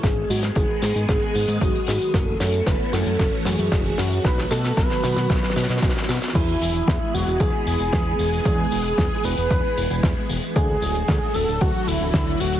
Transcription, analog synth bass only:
X:1
M:4/4
L:1/16
Q:1/4=114
K:Bmix
V:1 name="Analog synth bass" clef=bass
G,,,2 G,,2 G,,, z G,, G,, G,,, z G,, G,, G,,, z G,, z | F,,,2 F,,2 F,,, z F,, F,, F,,, z F,, F,, F,,,2 F,,2 | B,,,2 B,,2 B,,, z B,, B,, B,,, z B,, B,, B,,, z B,, z | [K:Emix] E,,2 E,,,2 E,, z E,,, E,,, E,, z E,,, E,,, E,,2 E,,,2 |
E,,2 E,,,2 E,, z E,,, E,,, E,, z E,,, E,,, E,, z E,,, z | D,,2 D,,,2 D,, z D,,, D,,, D,, z D,,, D,,, D,,2 D,,,2 |]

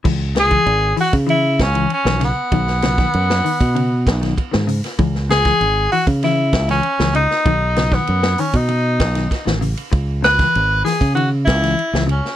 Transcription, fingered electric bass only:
X:1
M:4/4
L:1/16
Q:1/4=97
K:C#m
V:1 name="Fingered electric bass" clef=bass
C,,4 G,,,2 z C,3 C,,2 z B,,,2 z | B,,,4 F,,2 z B,,3 B,,,2 z G,,2 z | C,,4 G,,,2 z C,3 C,,2 z C,,2 z | B,,,4 F,,2 z B,,3 B,,,2 z A,,,2 z |
C,,4 G,,,2 z C,3 C,,2 z C,,2 z |]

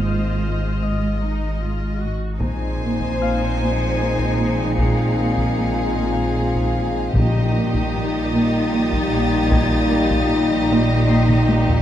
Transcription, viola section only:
X:1
M:3/4
L:1/8
Q:1/4=76
K:Abmix
V:1 name="Viola section"
[Fc]2 F E F G | E6- | E6 | E6- |
E6 |]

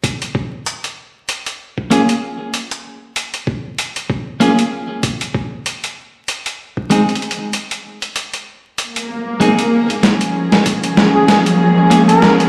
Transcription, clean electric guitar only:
X:1
M:4/4
L:1/8
Q:"Swing 16ths" 1/4=96
K:Bbm
V:1 name="Clean electric guitar"
z6 [B,DFA] z | z6 [B,DFA] z | z6 [A,CEA] z | z6 [A,CEA] z |
z6 [B,DFA] z |]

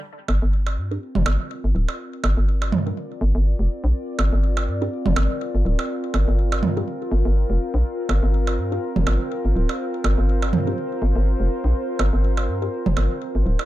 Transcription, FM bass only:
X:1
M:4/4
L:1/16
Q:"Swing 16ths" 1/4=123
K:Gm
V:1 name="FM bass" clef=bass
z2 G,,, G,,,3 G,,2 z F,,, G,,, z2 G,,, D,,, z | z2 G,,, G,,,3 G,,2 z2 G,,, G,,,2 F,,, z B,,, | z2 G,,, G,,,3 G,,2 z F,,, G,,, z2 G,,, D,,, z | z2 G,,, G,,,3 G,,2 z2 G,,, G,,,2 F,,, z B,,, |
z2 G,,, G,,,3 G,,2 z F,,, G,,, z2 G,,, D,,, z | z2 G,,, G,,,3 G,,2 z2 G,,, G,,,2 F,,, z B,,, | z2 G,,, G,,,3 G,,2 z F,,, G,,, z2 G,,, D,,, z |]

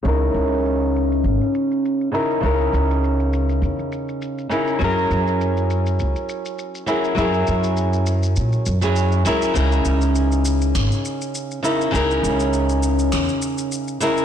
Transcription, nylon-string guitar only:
X:1
M:4/4
L:1/16
Q:"Swing 16ths" 1/4=101
K:C#dor
V:1 name="Nylon-string guitar"
[C,CDEA]12- [C,CDEA]2 [C,CDEA]2 | [C,CDEA]12- [C,CDEA]2 [C,CDEA]2 | [F,CEGA]12- [F,CEGA]2 [F,CEGA]2 | [F,CEGA]8- [F,CEGA]3 [F,CEGc]3 [F,CEGA]2 |
[C,CDEA]12- [C,CDEA]2 [C,CDEA]2 | [C,CDEA]12- [C,CDEA]2 [C,CDEA]2 |]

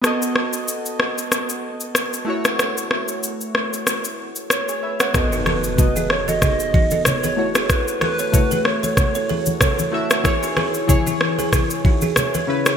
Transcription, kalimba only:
X:1
M:4/4
L:1/16
Q:"Swing 16ths" 1/4=94
K:Bmix
V:1 name="Kalimba"
z16 | z16 | z [DF] [FA] z2 [EG] z [FA] [DG] z [DF] [FA] z [GB] z [EG] | z2 [FA] [Ac] z [GB] z [Ac] z [Ac] [GB] z [Ac]2 z2 |
z [DF] [GB] z2 [EG] z [GB] [EG] z [DF] [EG] z [GB] z [EG] |]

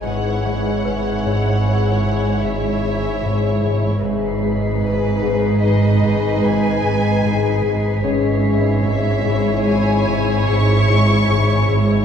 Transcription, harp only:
X:1
M:5/4
L:1/8
Q:1/4=75
K:C#dor
V:1 name="Harp" clef=bass
[G,,G,] G, G,, G,, G, G,, G,, G,, G,, G,, | G,, G, G,, G,, G, G,, G,, G,, G,, G,, | G,, G, G,, G,, G, G,, G,, G,, G,, G,, |]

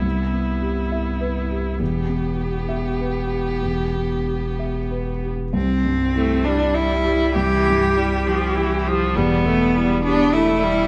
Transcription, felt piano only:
X:1
M:3/4
L:1/8
Q:1/4=100
K:C
V:1 name="Felt piano"
[C,,G] B, G e B G | E,, B, G e B G | E,, B, G e B G | C,, G,, E G E G |
C,, G,, E G E G | E,, B,, E G E G |]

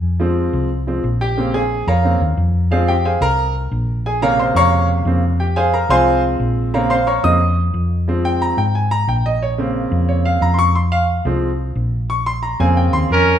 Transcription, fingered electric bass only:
X:1
M:4/4
L:1/8
Q:1/4=179
K:Fm
V:1 name="Fingered electric bass" clef=bass
F,,3 C,,3 B,,,2- | B,,,3 F,,2 E,, F,,2- | F,,3 C,,3 B,,,2- | B,,,3 F,,3 F,,2- |
F,,3 C,,3 B,,,2- | B,,,3 F,,3 F,,2- | F,,3 A,,3 B,,,2- | B,,,3 F,,3 F,,2- |
F,,3 C,,3 B,,,2- | B,,,3 F,,2 E,, F,,2 |]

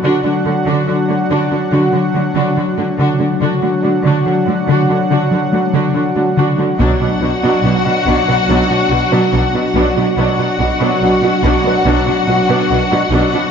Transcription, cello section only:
X:1
M:4/4
L:1/16
Q:1/4=71
K:Bm
V:1 name="Cello section" clef=bass
D, D, D, D, D, D, D, D, D, D, D, D, D, D, D, D, | D, D, D, D, D, D, D, D, D, D, D, D, D, D, D, D, | B,, B,, B,, B,, B,, B,, B,, B,, B,, B,, B,, B,, B,, B,, B,, B,, | B,, B,, B,, B,, B,, B,, B,, B,, B,, B,, B,, B,, B,, B,, B,, B,, |]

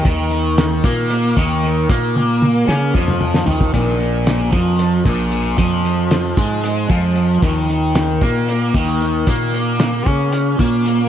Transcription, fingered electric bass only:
X:1
M:7/8
L:1/8
Q:1/4=114
K:Eb
V:1 name="Fingered electric bass" clef=bass
E,,3 B,,2 E,,2 | B,,3 _D, F,,2 E,, | B,,,3 F,,2 B,,,2 | F,,3 A,,2 F,,2 |
E,,3 B,,2 E,,2 | B,,3 _D,2 B,,2 |]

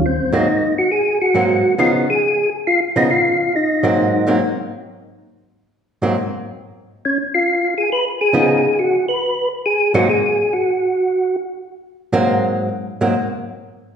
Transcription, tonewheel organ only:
X:1
M:4/4
L:1/8
Q:"Swing" 1/4=137
K:Abmix
V:1 name="Tonewheel organ"
C E2 G A G3 | F A2 z F E F2 | E4 z4 | z8 |
D F2 A _c A3 | G _c2 z A G A2 | G4 z4 | z8 |]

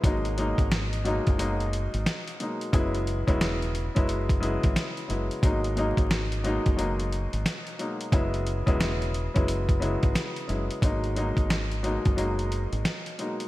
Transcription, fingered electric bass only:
X:1
M:4/4
L:1/16
Q:"Swing 16ths" 1/4=89
K:G#m
V:1 name="Fingered electric bass" clef=bass
G,,,3 G,,,4 F,,,4 G,,, z4 | F,,,3 E,,,4 F,,,4 G,,, z2 F,,, z | G,,,3 G,,,4 F,,,4 G,,, z4 | F,,,3 E,,,4 F,,,4 G,,, z2 F,,, z |
G,,,3 G,,,4 F,,,4 G,,, z4 |]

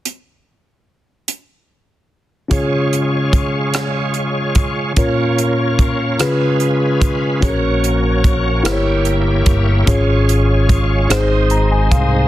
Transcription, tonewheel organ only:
X:1
M:6/8
L:1/8
Q:3/8=49
K:Db
V:1 name="Tonewheel organ"
z6 | [A,DFd]6 | [B,DFd]3 [A,DFB_c]3 | [B,DGd]3 [B,=E=Gd]3 |
[A,DFcd]3 [A,CEc]3 |]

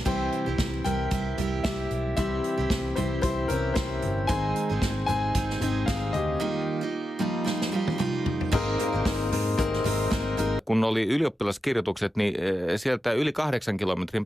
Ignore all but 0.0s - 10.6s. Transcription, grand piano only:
X:1
M:4/4
L:1/16
Q:"Swing 16ths" 1/4=113
K:Cphr
V:1 name="Grand piano"
[cg]6 [Bg]6 [G=e]4 | [G=e]6 [=Ec]2 [Ec]2 [DB]2 [Ec]3 z | [ca]6 [ca]6 [Af]2 [Ge]2- | [Ge]12 z4 |
[B,CEAB]2 [B,CEAB]2 [B,CEAB]2 [B,CEAB]2 [B,CEAB]2 [B,CEAB]2 [B,CEAB]2 [B,CEAB]2 |]
V:2 name="Grand piano" clef=bass
[=E,G,C]6 z8 z2 | [=E,G,C]6 [E,G,C]2 z8 | [E,A,C]2 z8 [E,A,C]2 z4 | z6 [F,G,E]6 z4 |
A,,6 z8 z2 |]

